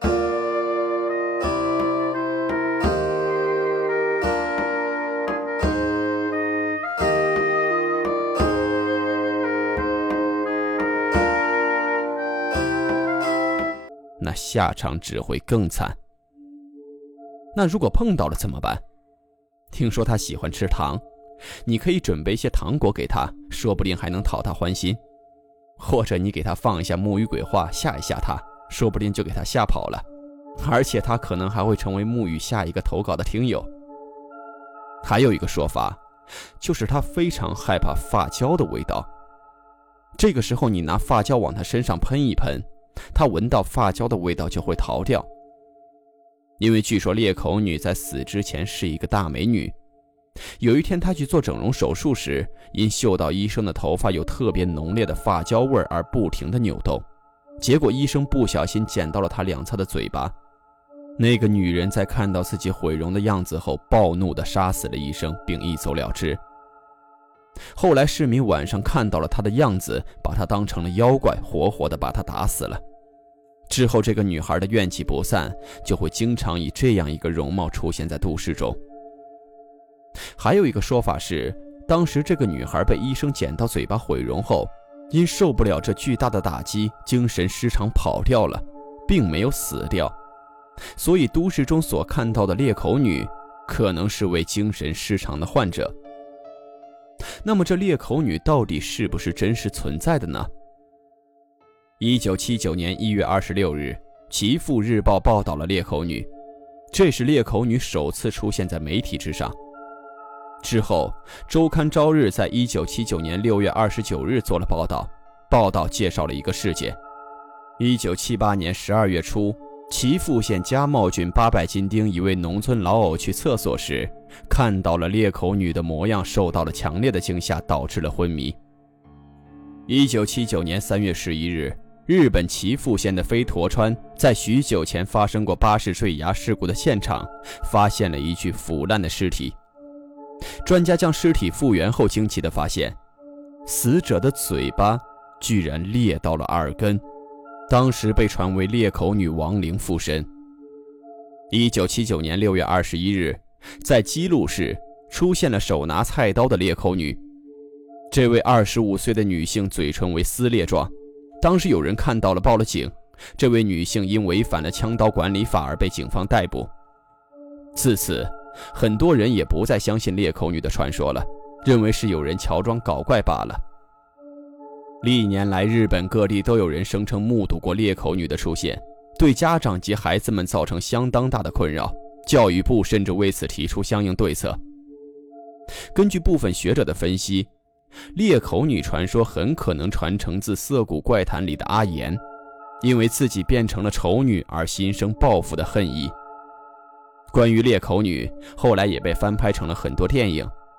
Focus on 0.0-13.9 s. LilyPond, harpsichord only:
<<
  \new Staff \with { instrumentName = "Harpsichord" } { \time 4/4 \key bes \mixolydian \tempo 4 = 86 <d bes f'>2 <c' e'>2 | <bes ees'>2 <bes d'>2 | <aes ees'>2 <bes ees' g'>2 | <c' ees' aes'>1 |
<d' f'>2 <c' e' g'>4 <c' e' g'>4 | }
  \new Staff \with { instrumentName = "Harpsichord" } { \clef bass \time 4/4 \key bes \mixolydian bes,2 c2 | ees2 bes,2 | aes,4. r8 ees2 | aes,1 |
bes,2 c4. r8 | }
>>